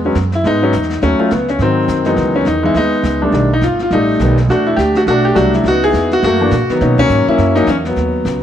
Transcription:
Already playing: E2
0.05 F#3 G#3 B3 C#4
0.15 F#2, snare, hi-hat pedal
0.32 E4, snare
0.44 G#2 G#3 B3 D#4, brush sweep, snare
0.62 F#3 G#3 B3 C#4
0.73 E2, snare, hi-hat pedal
0.82 snare
0.90 snare
0.92 snare
1.02 D#2 F#3 A3 C#4, brush sweep, snare
1.19 F#3 A3 C#4 F4, muted upright bass stroke
1.31 C#2 B3, snare, hi-hat pedal
1.48 C#4, snare
1.59 G#2 C4, brush sweep, snare
1.63 D#3 F#3
1.88 F#2, snare, hi-hat pedal
2.05 D#3 E3 F#3 G#3 B3 D#4, snare
2.16 C#2, brush sweep, snare
2.36 C#4
2.45 E2 D#4, snare, hi-hat pedal
2.63 E3 G#3 B3 D#4 E4
2.74 D#2 G#3 B3 D#4, brush sweep, snare
3.04 C#2, snare, hi-hat pedal
3.22 G3 A3 D4
3.32 B1 D#3 G3 A3 D4, brush sweep, snare
3.53 D#4
3.61 G1 F4, snare, hi-hat pedal
3.79 F4, snare
3.91 A1 G3 D#4, brush sweep, snare
3.95 A3
4.20 B1 D#3 G3 A3 B3, snare, hi-hat pedal
4.37 snare
4.49 E2 A3 D4 F#4, brush sweep, snare
4.67 E4
4.76 D2 G4, snare, hi-hat pedal
4.95 F#4, snare
5.07 B1 A3 D4 F#4, brush sweep, snare
5.25 G4
5.35 C2 F#3 G3 A3 D4 F#4, snare, hi-hat pedal
5.54 E4, snare
5.64 C#2, brush sweep, snare
5.68 B3 D#4 F#4
5.84 B3 E4 G#4
5.93 E2, snare, hi-hat pedal
6.11 F#4, snare
6.23 F#2 F#4, brush sweep, snare
6.27 A3 A#3
6.41 E3 A3 A#3 D4
6.51 A#2, snare, hi-hat pedal
6.69 D#3 F#3 B3, muted upright bass stroke, snare
6.81 B2 F#3 A#3 C#4 D#4, brush sweep, snare
6.98 F#3 A#3 C#4, kick, crash
7.09 G#2, hi-hat pedal
7.27 A#3 C#4 E4, muted upright bass stroke
7.38 F#2, brush sweep, snare
7.55 F#3 A#3 C#4 D#4, snare
7.67 E2 C#4, snare, hi-hat pedal
7.85 F#3 B3, snare
7.96 D#2, brush sweep, snare
8.25 C#2, snare, hi-hat pedal

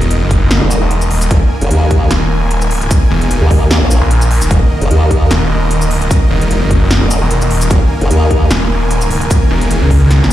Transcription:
Already playing: E1 D#3 A#3 A#4 D#5
0.01 closed hi-hat
0.11 closed hi-hat
0.21 F#1
0.31 kick, closed hi-hat
0.51 snare, closed hi-hat
0.61 D#1
0.71 shaker
0.81 E1
0.91 closed hi-hat
1.01 shaker
1.11 D#1, open hi-hat
1.21 closed hi-hat, shaker
1.31 D#1 G#5, kick, closed hi-hat
1.61 F#1, closed hi-hat
1.71 D#2, closed hi-hat
1.91 kick, closed hi-hat
2.11 D#1, snare, closed hi-hat
2.51 closed hi-hat
2.61 shaker
2.66 D1
2.71 open hi-hat
2.81 closed hi-hat
2.91 kick, closed hi-hat, shaker
3.11 E1
3.21 closed hi-hat
3.31 closed hi-hat
3.41 D#2
3.51 kick, open hi-hat
3.71 snare, closed hi-hat
3.81 A#1
3.91 shaker
4.01 A#1
4.11 closed hi-hat
4.21 shaker
4.31 open hi-hat
4.41 D#1, closed hi-hat, shaker
4.51 D#1 D#5, kick, closed hi-hat
4.81 F#1, closed hi-hat
4.91 D#2, closed hi-hat
5.11 kick, closed hi-hat
5.31 D#1, snare, closed hi-hat
5.71 closed hi-hat
5.81 shaker
5.86 D1
5.91 open hi-hat
6.01 closed hi-hat
6.11 kick, closed hi-hat, shaker
6.31 E1
6.41 closed hi-hat
6.51 closed hi-hat
6.61 F#1
6.71 kick, closed hi-hat
6.91 snare, closed hi-hat
7.01 D#1
7.11 shaker
7.21 E1
7.31 closed hi-hat
7.41 shaker
7.51 D#1, open hi-hat
7.61 closed hi-hat, shaker
7.71 D#1 G#5, kick, closed hi-hat
8.01 F#1, closed hi-hat
8.11 D#2, closed hi-hat
8.31 kick, closed hi-hat
8.51 D#1, snare, closed hi-hat
8.91 closed hi-hat
9.01 shaker
9.11 open hi-hat
9.21 closed hi-hat
9.31 kick, closed hi-hat, shaker
9.51 E1
9.61 closed hi-hat
9.71 closed hi-hat
9.81 C#2
9.91 kick, open hi-hat
10.11 snare, closed hi-hat
10.24 snare

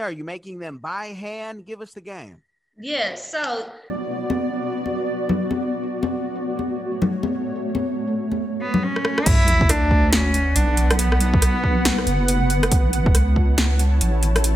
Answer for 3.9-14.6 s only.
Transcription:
Already playing: B3 F#4 D5
4.30 high conga
4.86 high conga
5.29 low conga
5.51 high conga
5.81 A3 C#5
6.03 high conga
6.59 high conga
7.02 low conga
7.23 high conga
7.75 high conga
8.32 high conga
8.62 B3
8.74 low conga
8.83 C#4
8.96 cross-stick
9.05 cross-stick
9.18 cross-stick
9.26 B1 B3 E4 B4 F#5, kick, closed hi-hat, crash, sub drop
9.48 closed hi-hat
9.61 kick
9.69 D2 D4, cross-stick, closed hi-hat
9.91 kick
10.13 C#4, cross-stick, snare, closed hi-hat
10.34 closed hi-hat
10.56 B1 D4, closed hi-hat
10.77 closed hi-hat
10.91 cross-stick, closed hi-hat
10.99 B3, closed hi-hat
11.12 cross-stick
11.20 closed hi-hat
11.34 kick
11.42 B1, cross-stick, closed hi-hat
11.64 kick
11.85 snare, closed hi-hat
11.98 cross-stick
12.07 F#1, closed hi-hat
12.28 closed hi-hat
12.50 closed hi-hat
12.63 cross-stick, closed hi-hat
12.71 A1 E4 C#5 A5, kick, closed hi-hat
12.93 closed hi-hat
13.06 kick
13.15 C#2, cross-stick, closed hi-hat
13.36 kick
13.58 cross-stick, snare, closed hi-hat
13.79 closed hi-hat
14.01 A1, closed hi-hat
14.23 closed hi-hat
14.36 cross-stick, closed hi-hat
14.44 closed hi-hat

